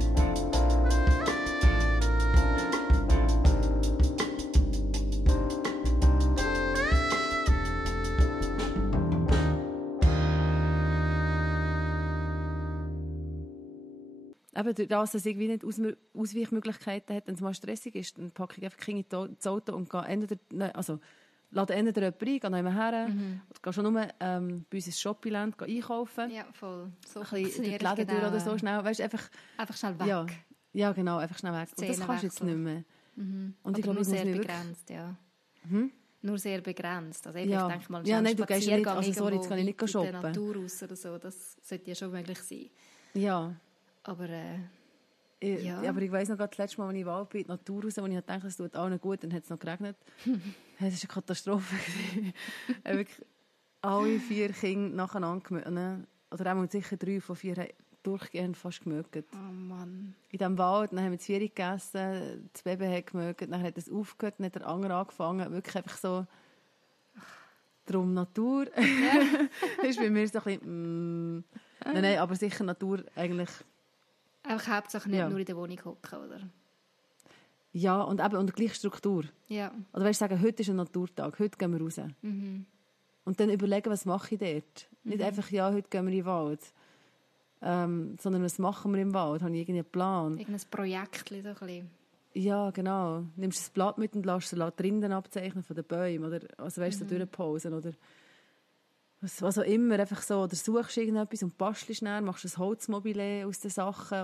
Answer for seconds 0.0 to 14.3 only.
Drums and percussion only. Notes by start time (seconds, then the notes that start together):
0.01 closed hi-hat
0.17 kick, closed hi-hat
0.36 closed hi-hat
0.53 closed hi-hat
0.70 closed hi-hat
0.90 closed hi-hat
1.07 kick, closed hi-hat
1.26 cross-stick, closed hi-hat
1.46 closed hi-hat
1.61 kick, closed hi-hat
1.80 closed hi-hat
2.02 closed hi-hat
2.20 closed hi-hat
2.34 kick, closed hi-hat
2.58 closed hi-hat
2.72 cross-stick, closed hi-hat
2.90 kick, cross-stick, closed hi-hat
3.10 kick, closed hi-hat
3.29 closed hi-hat
3.45 kick, closed hi-hat
3.63 closed hi-hat
3.83 closed hi-hat
4.00 kick, closed hi-hat
4.18 cross-stick, closed hi-hat
4.39 closed hi-hat
4.54 kick, closed hi-hat
4.73 closed hi-hat
4.94 closed hi-hat
5.12 closed hi-hat
5.26 kick, closed hi-hat
5.50 closed hi-hat
5.64 cross-stick, closed hi-hat
5.85 cross-stick, closed hi-hat
6.02 kick, cross-stick, closed hi-hat
6.20 closed hi-hat
6.38 closed hi-hat
6.55 closed hi-hat
6.75 closed hi-hat
6.92 kick, closed hi-hat
7.10 cross-stick, closed hi-hat
7.31 closed hi-hat
7.46 kick, closed hi-hat
7.65 closed hi-hat
7.86 closed hi-hat
8.04 closed hi-hat
8.19 kick, closed hi-hat
8.42 closed hi-hat
8.58 snare
8.76 high tom
8.93 mid tom
9.12 floor tom
9.29 kick, snare
10.02 kick, crash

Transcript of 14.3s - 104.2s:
Eben durch das, dass ich wie nicht Aus Ausweichmöglichkeiten habe, wenn es mal stressig ist, dann packe ich einfach Kinder ins Auto und gehe entweder, also lade entweder jemanden ein, gehe noch her, mhm. oder schon nur ähm, bei uns ins Shoppingland einkaufen. Ja, voll. So ein bisschen durch die Läden genau. oder so schnell, weißt, einfach... Einfach schnell weg. Ja, ja genau, einfach schnell weg. Und das kannst du jetzt nicht mehr. Mhm. Und ich glaube, nur sehr begrenzt, ja. Hm? Nur sehr begrenzt. Also ja. ich denke mal, ja, nein, du gehst ja nicht, also sorry, jetzt kann ich nicht shoppen. In der Natur raus oder so, das sollte ja schon möglich sein. Ja. Aber... Äh, ja. aber ich weiss noch, das letzte Mal, als ich Wald bin, die Natur raus, wo ich dachte, es tut allen gut, dann hat es noch geregnet. es war eine Katastrophe. wirklich alle vier Kinder nacheinander gemögt. Oder auch sicher drei von vier haben durchgehend fast gemögt. Oh Mann. In diesem Wald, dann haben wir Vieri gegessen, das Baby hat gemögt, dann hat es aufgehört, dann hat der andere angefangen. Wirklich einfach so... Drum Natur. Ja. ist bei mir so ein bisschen... Mm, nein, nein, aber sicher Natur eigentlich Einfach hauptsächlich nicht ja. nur in der Wohnung hocken, oder? Ja, und eben unter gleicher Struktur. Ja. Oder weißt du, sagen, heute ist ein Naturtag, heute gehen wir raus. Mhm. Und dann überlegen, was mache ich dort? Nicht einfach, ja, heute gehen wir in den Wald. Ähm, sondern was machen wir im Wald? Habe ich irgendeinen Plan? Irgendein Projekt so ein bisschen. Ja, genau. Nimmst das Blatt mit und lässt es drinnen abzeichnen von den Bäumen. Oder, also weißt du, so durchposen. Oder was, was auch immer. Einfach so. Oder suchst irgendetwas und bastelst näher, machst ein Holzmobile aus den Sachen.